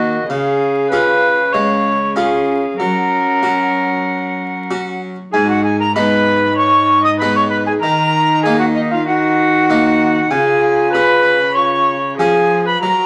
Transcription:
Already playing: cello D#3, harpsichord D#3 A#3 D#4, trombone A#3, viola F#4, recorder D#5
0.28 cello C#3, harpsichord C#3, trombone C#4, viola G#4, recorder F5
0.90 harpsichord C#4 F4 G#4, viola B4
1.53 harpsichord G#3, trombone C#4, viola C#5, recorder F5
2.16 harpsichord C#4 F4 G#4, trombone C#4, viola G#4, recorder F5
2.79 cello F#3, harpsichord F#3, trombone C#4, viola A#4, recorder F#5
3.43 harpsichord C#4 F#4
4.71 harpsichord C#4 F#4
5.32 cello G#2, harpsichord G#2, trombone D#4, viola G#4, recorder G#5
5.47 viola F#4, recorder F#5
5.62 viola G#4, recorder G#5
5.80 viola A#4, recorder A#5
5.95 harpsichord G#3 B3 D#4, trombone D#4, viola B4, recorder B5
6.57 viola C#5, recorder C#6
7.03 viola D#5, recorder D#6
7.19 harpsichord G#3 B3 D#4, viola B4, recorder B5
7.36 viola C#5, recorder C#6
7.50 viola B4, recorder B5
7.66 viola G#4, recorder G#5
7.81 cello D#3, harpsichord D#3, trombone D#4, viola A#4, recorder A#5
8.43 harpsichord A#3 D#4, viola G#4, recorder G#5
8.59 viola F#4, recorder F#5
8.74 viola D#4, recorder D#5
8.91 viola F4, recorder F5
9.06 trombone D#4, viola F#4, recorder F#5
9.70 harpsichord A#3 D#4
10.31 harpsichord C#3, cello C#3, trombone F4, viola G#4, recorder G#5
10.92 harpsichord C#4 G#4, viola B4, recorder B5
11.54 trombone F4, viola C#5, recorder C#6
12.17 cello F3, harpsichord F3 C#4 G#4, trombone F4, viola G#4, recorder G#5
12.65 viola B4, recorder B5
12.81 cello F#3, harpsichord F#3, trombone F#4, viola A#4, recorder A#5

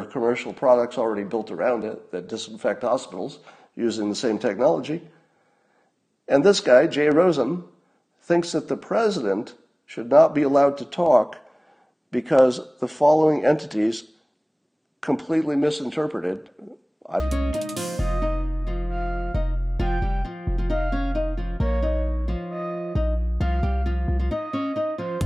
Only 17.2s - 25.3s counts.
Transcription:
Already playing: 808-style bass C2, ambient pad C3 A#3 D#4, soft synth lead D#5
17.31 nylon-string guitar C#4 C#5, closed hi-hat
17.54 nylon-string guitar D#4 D#5, closed hi-hat
17.61 closed hi-hat
17.69 closed hi-hat
17.76 nylon-string guitar F3 F4, soft synth lead C5, open hi-hat
17.99 808-style bass F1, nylon-string guitar F3 F4, soft synth lead D#5
18.22 nylon-string guitar D#4 D#5
18.67 nylon-string guitar F3 F4
18.89 soft synth lead F5
19.34 808-style bass F1, nylon-string guitar D#4 D#5
19.79 808-style bass F1, nylon-string guitar F3 F4, soft synth lead G5
20.02 808-style bass F1, nylon-string guitar G3 G4
20.25 nylon-string guitar F3 F4
20.47 808-style bass F1
20.58 nylon-string guitar F3 F4
20.70 nylon-string guitar D#4 D#5, soft synth lead F5
20.92 nylon-string guitar C#4 C#5
21.15 nylon-string guitar D#4 D#5
21.37 nylon-string guitar F3 F4
21.60 808-style bass A#1, nylon-string guitar A#3 A#4, soft synth lead C#5
21.82 nylon-string guitar D#4 D#5
22.28 nylon-string guitar F3 F4
22.50 soft synth lead D#5
22.95 808-style bass A#1, nylon-string guitar D#4 D#5
23.40 808-style bass C2, nylon-string guitar F3 F4, soft synth lead F5
23.63 808-style bass C2, nylon-string guitar G3 G4
23.86 nylon-string guitar F3 F4
24.08 808-style bass C2
24.19 nylon-string guitar F3 F4
24.31 nylon-string guitar D#4 D#5, soft synth lead D#5
24.53 nylon-string guitar C#4 C#5
24.76 nylon-string guitar D#4 D#5
24.98 nylon-string guitar F3 F4, soft synth lead C5
25.21 808-style bass F1, nylon-string guitar F3 F4, kick, closed hi-hat

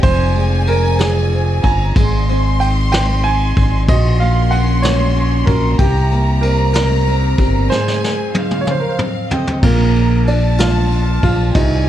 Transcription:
Already playing: steel-string acoustic guitar C4
0.03 fingered electric bass F1, steel-string acoustic guitar F2 F4, grand piano C5, violin section G#5, kick, ride
0.35 steel-string acoustic guitar G#3, ride
0.67 steel-string acoustic guitar C4, grand piano A#4, ride
0.99 steel-string acoustic guitar F4, grand piano G#4, snare, ride
1.32 steel-string acoustic guitar C4, ride
1.63 fingered electric bass G1, steel-string acoustic guitar F4, grand piano G#5, violin section A#5, kick, ride
1.96 fingered electric bass G#1, steel-string acoustic guitar G#3, violin section C6, kick, ride
2.29 steel-string acoustic guitar C4, ride
2.60 steel-string acoustic guitar D#4, grand piano G5, ride
2.92 grand piano G5, snare, ride
3.24 steel-string acoustic guitar D#4, grand piano G#5, ride
3.57 fingered electric bass G#1, kick, ride
3.88 fingered electric bass A#1, steel-string acoustic guitar A#2 F#4, grand piano D#5, violin section C6, kick, ride
4.20 steel-string acoustic guitar A#3, grand piano F5, ride
4.51 steel-string acoustic guitar C#4, grand piano F#5, ride
4.82 steel-string acoustic guitar F#4, grand piano C#5, snare, ride
5.16 steel-string acoustic guitar C#4, ride
5.46 fingered electric bass A#1, steel-string acoustic guitar F#4, grand piano A#4, kick, ride
5.78 fingered electric bass C2, steel-string acoustic guitar C3 G4, grand piano G4, violin section A#5, kick, ride
6.11 steel-string acoustic guitar A#3, ride
6.41 steel-string acoustic guitar C4, grand piano A#4, ride
6.73 steel-string acoustic guitar G4, grand piano A#4, snare, ride
7.06 steel-string acoustic guitar C4, ride
7.38 fingered electric bass G1, steel-string acoustic guitar G4, kick, ride
7.70 steel-string acoustic guitar G#2 G#4, grand piano C5, violin section G#5, snare
7.88 snare
8.02 steel-string acoustic guitar C4, snare
8.34 steel-string acoustic guitar D#4, violin section F5, high tom
8.51 mid tom
8.61 grand piano C#5
8.65 steel-string acoustic guitar F2, mid tom
8.71 grand piano C5
8.80 grand piano A#4
8.89 grand piano C5
8.99 steel-string acoustic guitar C4, mid tom
9.31 grand piano C4, steel-string acoustic guitar A4, violin section D#5, floor tom
9.47 floor tom
9.62 fingered electric bass A#1, steel-string acoustic guitar A#2 F4, grand piano A#3, violin section A#5, kick, crash
9.96 ride
10.27 steel-string acoustic guitar D4, grand piano D4, violin section A5, ride
10.58 grand piano F4, steel-string acoustic guitar F4, snare, ride
10.91 steel-string acoustic guitar D4, ride
11.23 fingered electric bass A#1, steel-string acoustic guitar F4, grand piano F4, kick, ride
11.55 fingered electric bass C2, steel-string acoustic guitar C3 F4, grand piano D#4, violin section G#5, kick, ride

